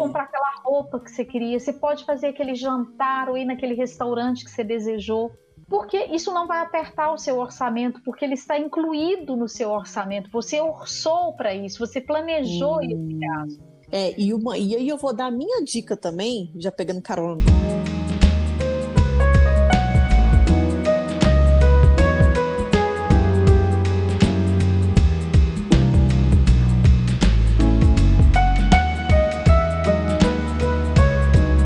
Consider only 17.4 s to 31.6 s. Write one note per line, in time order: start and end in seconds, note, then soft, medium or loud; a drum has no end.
17.46 18.19 E2 loud
17.46 20.42 F#3 medium
17.46 20.43 G#3 soft
17.46 20.43 D#4 medium
17.46 kick loud
17.46 ride medium
17.46 maracas medium
17.69 maracas soft
17.84 ride medium
17.84 maracas soft
18.08 snare soft
18.08 maracas medium
18.21 18.94 D#2 medium
18.21 snare loud
18.21 hi-hat pedal medium
18.21 ride medium
18.21 maracas medium
18.47 maracas soft
18.59 18.98 C5 medium
18.59 ride medium
18.59 low conga medium
18.59 maracas soft
18.82 maracas soft
18.96 19.68 C#2 medium
18.96 19.20 B4 medium
18.96 kick medium
18.96 ride medium
18.96 maracas medium
19.20 19.47 C#5 medium
19.20 maracas soft
19.33 kick medium
19.33 ride medium
19.33 maracas soft
19.45 19.70 D#5 medium
19.56 high conga medium
19.56 maracas soft
19.70 20.08 B1 medium
19.70 20.42 F#5 medium
19.70 snare loud
19.70 hi-hat pedal medium
19.70 ride medium
19.70 maracas medium
19.95 kick medium
19.95 maracas soft
20.09 20.46 A1 medium
20.09 ride medium
20.09 high conga soft
20.09 low conga medium
20.09 maracas soft
20.33 kick medium
20.33 maracas soft
20.47 21.19 E2 medium
20.47 21.55 E3 medium
20.47 21.56 F#3 medium
20.47 21.56 B3 medium
20.47 21.56 D#4 medium
20.47 ride medium
20.47 maracas medium
20.70 maracas soft
20.83 21.23 D#5 medium
20.83 ride medium
20.83 maracas soft
21.08 snare soft
21.08 maracas soft
21.21 21.94 C#2 loud
21.21 21.62 D#5 loud
21.21 snare loud
21.21 hi-hat pedal medium
21.21 ride medium
21.21 maracas medium
21.47 maracas soft
21.61 21.99 B4 medium
21.61 ride medium
21.61 low conga medium
21.61 maracas soft
21.83 kick medium
21.83 maracas soft
21.97 22.55 E2 medium
21.97 22.31 E3 medium
21.97 22.31 F#3 soft
21.97 22.31 B3 soft
21.97 22.31 D#4 medium
21.97 22.33 C#5 loud
21.97 ride medium
21.97 maracas medium
22.20 kick loud
22.20 maracas soft
22.35 22.74 B4 medium
22.35 ride medium
22.35 maracas soft
22.58 muted upright bass stroke soft
22.58 high conga medium
22.58 maracas soft
22.72 23.08 F2 medium
22.72 23.11 G#4 medium
22.72 snare loud
22.72 hi-hat pedal soft
22.72 ride medium
22.72 maracas medium
22.96 maracas soft
23.10 24.18 F#2 loud
23.10 24.20 G3 medium
23.10 24.21 A#3 medium
23.10 24.21 E4 medium
23.10 23.46 G4 medium
23.10 kick medium
23.10 ride medium
23.10 high conga soft
23.10 low conga medium
23.10 maracas soft
23.34 maracas soft
23.47 25.31 G4 medium
23.47 kick loud
23.47 ride medium
23.47 maracas medium
23.72 maracas soft
23.85 ride medium
23.85 maracas soft
24.09 snare soft
24.09 maracas medium
24.20 24.93 F#2 loud
24.20 24.56 G3 soft
24.20 24.56 A#3 soft
24.20 24.56 E4 medium
24.20 snare loud
24.20 hi-hat pedal medium
24.20 ride medium
24.20 maracas medium
24.47 maracas soft
24.60 ride medium
24.60 low conga medium
24.60 maracas soft
24.82 maracas soft
24.96 25.54 E2 loud
24.96 kick medium
24.96 ride medium
24.96 maracas medium
25.21 maracas soft
25.34 kick loud
25.34 ride medium
25.34 maracas soft
25.56 muted upright bass stroke soft
25.56 high conga medium
25.56 maracas soft
25.70 26.44 C2 loud
25.70 26.24 E3 medium
25.70 26.25 A#3 medium
25.70 26.25 D4 medium
25.70 snare loud
25.70 hi-hat pedal medium
25.70 ride medium
25.70 maracas medium
25.94 kick medium
25.94 maracas soft
26.09 ride medium
26.09 high conga soft
26.09 low conga medium
26.09 maracas soft
26.32 kick medium
26.32 maracas soft
26.47 27.18 B1 loud
26.47 ride medium
26.47 maracas medium
26.69 maracas soft
26.84 kick medium
26.84 ride medium
26.84 maracas soft
27.08 snare soft
27.08 ride soft
27.08 maracas soft
27.21 27.93 A1 medium
27.21 snare loud
27.21 hi-hat pedal medium
27.21 ride medium
27.21 maracas medium
27.47 maracas soft
27.59 29.43 A3 medium
27.59 29.43 C#4 medium
27.59 29.43 E4 medium
27.59 ride medium
27.59 low conga medium
27.59 maracas soft
27.81 kick medium
27.81 ride soft
27.81 maracas soft
27.97 28.68 F#1 medium
27.97 ride medium
27.97 maracas medium
28.19 kick loud
28.19 maracas soft
28.34 28.71 F#5 loud
28.34 ride medium
28.34 maracas soft
28.56 snare soft
28.56 ride soft
28.56 high conga medium
28.56 maracas soft
28.72 29.43 D#2 medium
28.72 29.11 F#5 loud
28.72 snare loud
28.72 hi-hat pedal medium
28.72 ride medium
28.72 maracas medium
28.95 maracas soft
29.09 29.49 D#5 medium
29.09 kick medium
29.09 ride medium
29.09 high conga soft
29.09 low conga medium
29.09 maracas soft
29.31 ride soft
29.31 maracas soft
29.46 30.18 E2 loud
29.46 29.87 E5 loud
29.46 kick loud
29.46 ride medium
29.46 maracas medium
29.70 maracas soft
29.84 30.38 F#3 medium
29.84 30.39 G#3 medium
29.84 30.39 D#4 medium
29.84 30.24 D#5 medium
29.84 ride medium
29.84 maracas soft
30.08 snare soft
30.08 maracas medium
30.20 30.93 D#2 medium
30.20 30.58 B4 medium
30.20 snare loud
30.20 hi-hat pedal medium
30.20 ride medium
30.20 maracas medium
30.48 maracas soft
30.60 30.99 B4 medium
30.60 ride soft
30.60 low conga medium
30.60 maracas soft
30.85 maracas soft
30.96 31.65 C#2 medium
30.96 31.65 C#5 medium
30.96 kick loud
30.96 ride medium
30.96 maracas medium
31.22 maracas soft
31.34 31.65 F#3 soft
31.34 31.65 G#3 soft
31.34 31.65 D#4 medium
31.34 kick medium
31.34 ride medium
31.34 maracas soft
31.59 high conga medium
31.59 maracas soft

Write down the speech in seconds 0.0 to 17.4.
comprar aquela roupa que você queria, você pode fazer aquele jantar ou ir naquele restaurante que você desejou porque isso não vai apertar o seu orçamento, porque ele está incluído no seu orçamento. Você orçou para isso, você planejou hum. esse gasto. É, e, uma, e aí eu vou dar a minha dica também, já pegando carona